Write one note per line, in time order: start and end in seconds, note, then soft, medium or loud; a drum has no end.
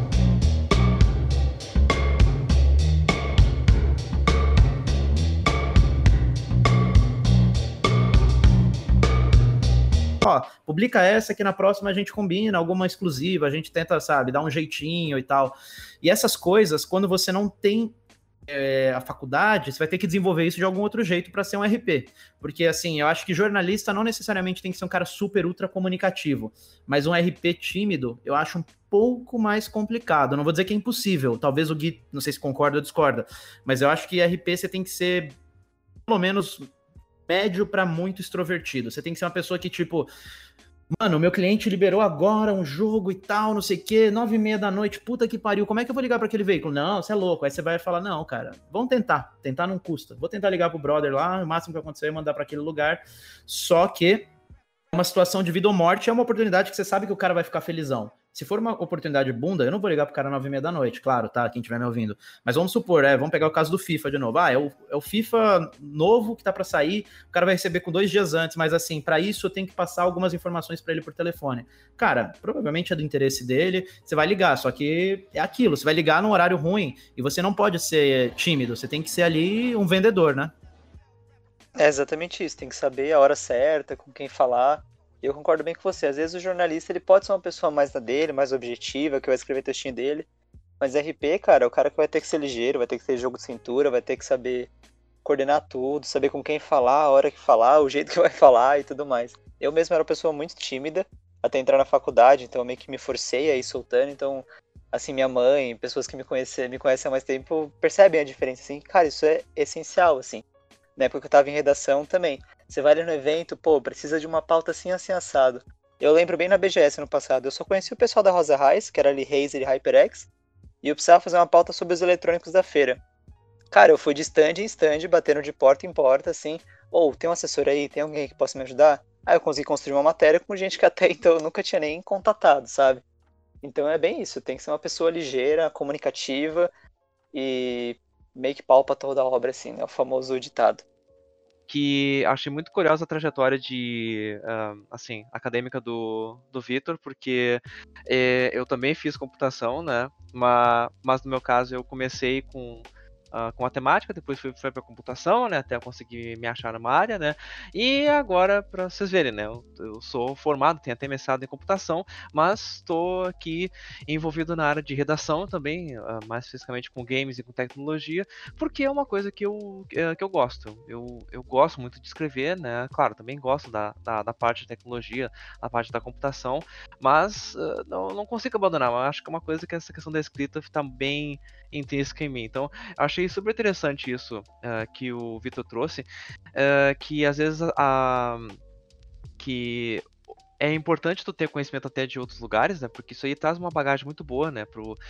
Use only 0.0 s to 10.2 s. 0.12 0.33 B1 medium
0.12 closed hi-hat medium
0.42 0.63 D#2 medium
0.42 closed hi-hat medium
0.71 0.93 B1 medium
0.71 cross-stick loud
0.71 closed hi-hat medium
1.01 1.44 C#2 medium
1.01 kick medium
1.01 closed hi-hat medium
1.31 closed hi-hat medium
1.60 closed hi-hat medium
1.75 1.86 C#2 medium
1.90 2.11 C#2 medium
1.90 cross-stick loud
1.90 closed hi-hat medium
2.19 2.41 C#3 medium
2.19 kick medium
2.19 closed hi-hat medium
2.49 2.79 C#2 medium
2.49 closed hi-hat medium
2.79 3.01 D#2 medium
2.79 closed hi-hat medium
3.08 3.31 C#2 medium
3.08 cross-stick loud
3.08 closed hi-hat medium
3.38 3.60 C#2 medium
3.38 kick medium
3.38 closed hi-hat medium
3.68 3.90 C#2 loud
3.68 kick loud
3.68 closed hi-hat medium
3.98 closed hi-hat medium
4.13 4.24 C#2 medium
4.27 4.59 C#2 medium
4.27 cross-stick loud
4.27 closed hi-hat medium
4.57 4.79 C#3 medium
4.57 kick medium
4.57 closed hi-hat medium
4.87 5.17 C#2 loud
4.87 closed hi-hat medium
5.17 5.39 E2 medium
5.17 closed hi-hat medium
5.46 5.68 C#2 medium
5.46 cross-stick loud
5.46 closed hi-hat medium
5.76 6.06 C#2 medium
5.76 kick medium
5.76 closed hi-hat medium
6.06 6.27 B1 medium
6.06 kick loud
6.06 closed hi-hat medium
6.36 closed hi-hat medium
6.50 6.61 B1 medium
6.65 6.87 B1 medium
6.65 cross-stick loud
6.65 closed hi-hat medium
6.95 7.17 B2 medium
6.95 kick medium
6.95 closed hi-hat medium
7.25 7.46 B1 medium
7.25 closed hi-hat medium
7.54 7.76 D#2 medium
7.54 closed hi-hat medium
7.84 8.06 B1 medium
7.84 cross-stick loud
7.84 closed hi-hat medium
8.14 8.35 B1 medium
8.14 kick medium
8.14 closed hi-hat medium
8.29 closed hi-hat soft
8.44 8.65 B1 loud
8.44 kick loud
8.44 closed hi-hat medium
8.74 closed hi-hat medium
8.88 8.99 B1 medium
9.03 9.24 B1 medium
9.03 cross-stick medium
9.03 closed hi-hat medium
9.33 9.54 B2 medium
9.33 kick medium
9.33 closed hi-hat medium
9.62 9.84 B1 medium
9.62 closed hi-hat medium
9.92 10.13 D#2 medium
9.92 closed hi-hat medium
10.22 10.25 B1 medium
10.22 closed hi-hat medium